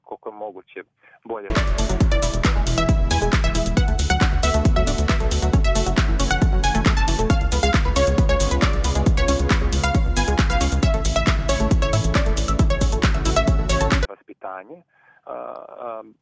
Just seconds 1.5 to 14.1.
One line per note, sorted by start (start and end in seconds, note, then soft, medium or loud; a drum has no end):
1.50 1.99 C#3 medium
1.50 1.99 F#3 medium
1.50 1.99 A3 medium
1.50 1.99 E4 medium
1.50 downlifter medium
1.56 1.60 C#4 loud
1.56 1.75 D5 medium
1.56 kick loud
1.56 clap loud
1.56 closed hi-hat medium
1.56 shaker soft
1.67 1.75 E1 medium
1.67 closed hi-hat soft
1.78 1.86 F#1 loud
1.78 1.85 A3 medium
1.78 open hi-hat loud
1.78 shaker medium
1.89 1.97 F#1 medium
1.89 1.96 F#3 medium
1.89 closed hi-hat medium
1.89 shaker soft
2.00 3.75 B2 medium
2.00 3.75 E3 medium
2.00 3.75 G#3 medium
2.00 3.75 E4 loud
2.00 kick loud
2.00 closed hi-hat medium
2.00 shaker soft
2.11 2.19 E1 medium
2.11 2.18 E3 medium
2.11 2.40 D5 loud
2.11 closed hi-hat soft
2.22 2.30 E1 loud
2.22 2.26 E4 loud
2.22 open hi-hat loud
2.22 shaker medium
2.33 2.41 E1 medium
2.33 closed hi-hat medium
2.33 shaker soft
2.45 2.51 B3 medium
2.45 kick loud
2.45 clap loud
2.45 closed hi-hat medium
2.45 shaker soft
2.56 2.63 E1 medium
2.56 2.62 G#3 medium
2.67 2.74 E1 loud
2.67 open hi-hat loud
2.67 shaker medium
2.78 2.85 E1 medium
2.78 2.84 E3 medium
2.78 3.06 E5 loud
2.78 closed hi-hat medium
2.78 shaker soft
2.89 2.92 E4 loud
2.89 kick loud
2.89 closed hi-hat medium
2.89 shaker soft
3.00 3.07 E1 medium
3.11 3.18 E2 loud
3.11 3.17 B3 medium
3.11 3.39 G#5 loud
3.11 open hi-hat loud
3.11 shaker medium
3.22 3.29 E1 loud
3.22 3.28 G#3 medium
3.22 closed hi-hat medium
3.22 shaker soft
3.33 kick loud
3.33 clap loud
3.33 closed hi-hat medium
3.33 shaker soft
3.44 3.51 D1 medium
3.44 3.50 E3 medium
3.44 3.72 E5 loud
3.44 closed hi-hat soft
3.55 3.62 E1 loud
3.55 3.59 E4 loud
3.55 open hi-hat loud
3.55 shaker medium
3.66 3.73 E1 medium
3.66 closed hi-hat medium
3.66 shaker soft
3.77 5.52 D3 medium
3.77 7.26 A3 medium
3.77 3.83 B3 medium
3.77 5.52 B3 medium
3.77 7.26 F#4 loud
3.77 4.05 F#5 loud
3.77 kick loud
3.77 closed hi-hat medium
3.77 shaker soft
3.88 3.95 D2 medium
3.88 3.94 A3 medium
3.88 closed hi-hat soft
3.99 4.06 D2 loud
3.99 open hi-hat loud
3.99 shaker medium
4.10 4.18 D2 medium
4.10 4.16 F#3 medium
4.10 4.38 F#5 loud
4.10 closed hi-hat medium
4.10 shaker soft
4.21 4.25 D4 loud
4.21 kick loud
4.21 clap loud
4.21 closed hi-hat medium
4.21 shaker soft
4.32 4.40 D2 medium
4.43 4.51 D2 loud
4.43 4.49 B3 medium
4.43 4.71 E5 medium
4.43 open hi-hat loud
4.43 shaker medium
4.54 4.62 D2 medium
4.54 4.60 A3 medium
4.54 closed hi-hat medium
4.54 shaker soft
4.65 kick loud
4.65 closed hi-hat medium
4.65 shaker soft
4.76 4.84 D2 medium
4.76 4.82 F#3 medium
4.76 5.04 E5 medium
4.87 4.95 D1 loud
4.87 4.91 D4 loud
4.87 open hi-hat loud
4.87 shaker medium
4.98 5.06 D2 medium
4.98 closed hi-hat medium
4.98 shaker soft
5.09 5.16 B3 medium
5.09 5.28 E5 medium
5.09 kick loud
5.09 clap loud
5.09 closed hi-hat medium
5.09 shaker soft
5.20 5.28 B1 medium
5.20 5.27 A3 medium
5.20 closed hi-hat soft
5.31 5.39 D2 loud
5.31 open hi-hat loud
5.31 shaker medium
5.42 5.50 D2 loud
5.42 5.49 F#3 medium
5.42 closed hi-hat medium
5.42 shaker soft
5.53 7.28 E3 medium
5.53 5.57 C#4 loud
5.53 7.28 C#4 medium
5.53 kick loud
5.53 closed hi-hat medium
5.53 shaker soft
5.64 5.72 F#1 medium
5.64 5.93 E5 loud
5.64 closed hi-hat soft
5.75 5.83 F#1 loud
5.75 5.82 A3 medium
5.75 open hi-hat loud
5.75 shaker medium
5.86 5.94 F#1 medium
5.86 5.93 F#3 medium
5.86 closed hi-hat medium
5.86 shaker soft
5.98 kick loud
5.98 clap loud
5.98 closed hi-hat medium
5.98 shaker soft
6.08 6.16 F#1 medium
6.08 6.15 E3 medium
6.19 6.27 F#1 loud
6.19 6.23 C#4 loud
6.19 open hi-hat loud
6.19 shaker medium
6.31 6.38 F#1 medium
6.31 6.59 F#5 loud
6.31 closed hi-hat medium
6.31 shaker soft
6.42 6.48 A3 medium
6.42 kick loud
6.42 closed hi-hat medium
6.42 shaker soft
6.53 6.60 F#1 medium
6.53 6.59 F#3 medium
6.64 6.71 F#1 loud
6.64 6.92 G#5 medium
6.64 open hi-hat loud
6.64 shaker medium
6.75 6.82 F#1 loud
6.75 6.81 A3 loud
6.75 closed hi-hat soft
6.75 shaker soft
6.86 6.92 A3 loud
6.86 kick loud
6.86 clap loud
6.86 closed hi-hat medium
6.86 shaker soft
6.97 7.04 F#1 medium
6.97 7.25 A5 loud
6.97 closed hi-hat soft
7.08 7.15 F#1 loud
7.08 7.14 E3 medium
7.08 open hi-hat loud
7.08 shaker medium
7.19 7.26 E1 medium
7.19 7.28 A3 medium
7.19 closed hi-hat medium
7.19 shaker soft
7.30 10.79 C#3 medium
7.30 10.79 G#3 medium
7.30 10.79 B3 medium
7.30 7.34 C#4 loud
7.30 10.79 F4 medium
7.30 7.58 F5 loud
7.30 kick loud
7.30 closed hi-hat medium
7.30 shaker soft
7.41 7.48 C#2 medium
7.41 closed hi-hat soft
7.52 7.59 C#2 medium
7.52 7.58 B3 medium
7.52 open hi-hat loud
7.52 shaker medium
7.63 7.70 C#2 medium
7.63 7.69 G#3 medium
7.63 7.91 F5 medium
7.63 closed hi-hat medium
7.63 shaker soft
7.74 kick loud
7.74 clap loud
7.74 closed hi-hat medium
7.74 shaker soft
7.85 7.93 C#2 medium
7.85 7.89 B4 medium
7.96 8.04 C#2 loud
7.96 8.00 C#4 loud
7.96 8.24 C#5 medium
7.96 open hi-hat loud
7.96 shaker medium
8.07 8.15 C#2 medium
8.07 closed hi-hat soft
8.07 shaker soft
8.18 8.24 B3 medium
8.18 kick loud
8.18 closed hi-hat medium
8.18 shaker soft
8.29 8.37 C#2 medium
8.29 8.35 G#3 medium
8.29 8.57 C#5 medium
8.40 8.48 G#1 loud
8.40 open hi-hat loud
8.40 shaker medium
8.51 8.59 C#2 medium
8.51 8.55 B4 medium
8.51 closed hi-hat soft
8.51 shaker soft
8.62 8.66 C#4 loud
8.62 8.81 D5 medium
8.62 kick loud
8.62 clap loud
8.62 closed hi-hat medium
8.62 shaker soft
8.73 8.81 B1 medium
8.73 closed hi-hat soft
8.84 8.92 C#2 loud
8.84 8.91 B3 medium
8.84 open hi-hat loud
8.84 shaker medium
8.95 9.03 C#2 medium
8.95 9.02 G#3 medium
8.95 closed hi-hat medium
8.95 shaker soft
9.06 kick loud
9.06 closed hi-hat medium
9.06 shaker soft
9.17 9.25 C#2 medium
9.17 9.21 B4 medium
9.17 9.46 C#5 medium
9.17 closed hi-hat soft
9.28 9.36 C#2 loud
9.28 9.32 C#4 loud
9.28 open hi-hat loud
9.28 shaker medium
9.39 9.47 C#2 medium
9.39 closed hi-hat medium
9.39 shaker soft
9.50 9.57 B3 medium
9.50 kick loud
9.50 clap loud
9.50 closed hi-hat medium
9.50 shaker soft
9.61 9.69 C#2 medium
9.61 9.68 G#3 medium
9.72 9.80 C#2 loud
9.72 open hi-hat loud
9.72 shaker medium
9.83 9.91 C#2 medium
9.83 9.87 B4 medium
9.83 10.12 F5 loud
9.83 closed hi-hat medium
9.83 shaker soft
9.95 9.98 C#4 loud
9.95 kick loud
9.95 closed hi-hat medium
9.95 shaker soft
10.06 10.13 C#2 medium
10.17 10.24 G#1 loud
10.17 10.23 B3 medium
10.17 10.45 G#5 medium
10.17 open hi-hat loud
10.17 shaker medium
10.28 10.35 C#2 medium
10.28 10.34 G#3 medium
10.28 closed hi-hat soft
10.28 shaker soft
10.39 kick loud
10.39 clap loud
10.39 closed hi-hat medium
10.39 shaker soft
10.50 10.57 B1 medium
10.50 10.53 B4 medium
10.50 10.78 F5 loud
10.50 closed hi-hat soft
10.61 10.68 C#2 loud
10.61 10.64 C#4 loud
10.61 open hi-hat loud
10.61 shaker medium
10.72 10.79 C#2 loud
10.72 closed hi-hat medium
10.72 shaker soft
10.83 14.05 C#3 medium
10.83 14.05 E3 medium
10.83 14.05 A3 medium
10.83 10.89 C#4 medium
10.83 12.58 E4 loud
10.83 11.11 E5 loud
10.83 kick loud
10.83 closed hi-hat medium
10.83 shaker soft
10.94 11.01 A1 medium
10.94 11.00 A3 medium
10.94 closed hi-hat soft
11.05 11.12 A1 loud
11.05 open hi-hat loud
11.05 shaker medium
11.16 11.23 A1 medium
11.16 11.20 E5 medium
11.16 11.44 E5 loud
11.16 closed hi-hat medium
11.16 shaker soft
11.27 11.31 E4 loud
11.27 kick loud
11.27 clap loud
11.27 closed hi-hat medium
11.27 shaker soft
11.38 11.45 A1 medium
11.49 11.56 A1 loud
11.49 11.55 C#4 medium
11.49 11.77 C#5 medium
11.49 open hi-hat loud
11.49 shaker medium
11.60 11.68 A1 medium
11.60 11.66 A3 medium
11.60 closed hi-hat medium
11.60 shaker soft
11.71 kick loud
11.71 closed hi-hat medium
11.71 shaker soft
11.82 11.90 A1 medium
11.82 12.10 C#5 loud
11.82 11.86 E5 medium
11.93 12.01 A2 loud
11.93 11.97 E4 loud
11.93 open hi-hat loud
11.93 shaker medium
12.04 12.12 A1 loud
12.04 closed hi-hat medium
12.04 shaker soft
12.15 12.21 C#4 medium
12.15 12.34 D5 medium
12.15 kick loud
12.15 clap loud
12.15 closed hi-hat medium
12.15 shaker soft
12.26 12.34 E1 medium
12.26 12.32 A3 medium
12.26 closed hi-hat soft
12.37 12.45 A1 loud
12.37 open hi-hat loud
12.37 shaker medium
12.48 12.56 A1 medium
12.48 12.52 E5 medium
12.48 closed hi-hat medium
12.48 shaker soft
12.59 12.63 E4 loud
12.59 14.05 F#4 loud
12.59 kick loud
12.59 closed hi-hat medium
12.59 shaker soft
12.70 12.78 A1 medium
12.70 12.98 C#5 medium
12.70 closed hi-hat soft
12.81 12.89 A1 loud
12.81 12.88 C#4 medium
12.81 kick medium
12.81 open hi-hat loud
12.81 shaker medium
12.92 13.00 A1 medium
12.92 12.99 A3 medium
12.92 closed hi-hat medium
12.92 shaker soft
13.03 kick loud
13.03 clap loud
13.03 closed hi-hat medium
13.03 shaker soft
13.14 13.22 A1 medium
13.14 13.18 E5 medium
13.14 closed hi-hat soft
13.25 13.33 A1 loud
13.25 13.29 E4 loud
13.25 open hi-hat loud
13.25 shaker medium
13.36 13.44 A1 medium
13.36 13.65 E5 loud
13.36 closed hi-hat medium
13.36 shaker soft
13.47 13.54 C#4 medium
13.47 kick loud
13.47 closed hi-hat medium
13.47 shaker soft
13.59 13.66 A1 medium
13.59 13.65 A3 medium
13.69 13.77 A1 loud
13.69 13.98 C#5 medium
13.69 open hi-hat loud
13.69 shaker medium
13.81 13.88 A1 loud
13.81 13.87 A4 loud
13.81 closed hi-hat medium
13.81 shaker soft
13.92 13.98 C#4 medium
13.92 kick loud
13.92 clap loud
13.92 closed hi-hat medium
13.92 shaker soft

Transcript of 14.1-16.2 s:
vaspitanje, a, a,